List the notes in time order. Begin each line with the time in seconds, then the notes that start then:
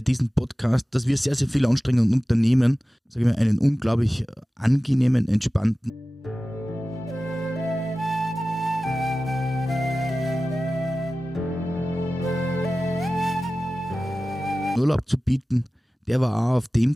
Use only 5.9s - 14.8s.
Already playing: G2 D3 A#3 D4
6.23 A1 A2 E3 C4 A4
6.68 E3
7.07 C5 D5
7.12 C4
7.56 E4 E5
7.97 A5
8.36 A#5
8.41 A5
8.83 C2 C3 G4 G5
9.26 G3 G5
9.68 E3 F5
10.09 G4 E5
10.50 E5
11.34 F1 F2 F3 A4
11.76 C3
12.19 F3 C5
12.61 A3 E5
13.08 A5
13.43 A#5
13.49 A5
13.90 G1 G2 G3 D4 A#4 G5
14.34 D3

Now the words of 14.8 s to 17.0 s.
Urlaub zu bieten. Der war auch auf dem